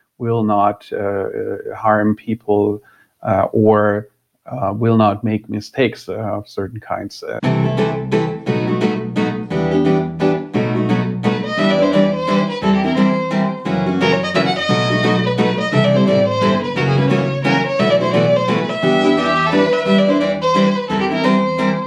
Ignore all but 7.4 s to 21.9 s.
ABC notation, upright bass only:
X:1
M:3/4
L:1/8
Q:"Swing" 1/4=174
K:Bphr
V:1 name="Upright bass" clef=bass
C,,6 | B,,,6 | E,,6 | B,,,6 |
[K:Em] E,,6 | E,,6 | F,,6 | B,,,6 |
C,,2 A,,,2 G,,,2 | F,,,6 | B,,,6 | E,,6 |
E,,6 | E,,6 |]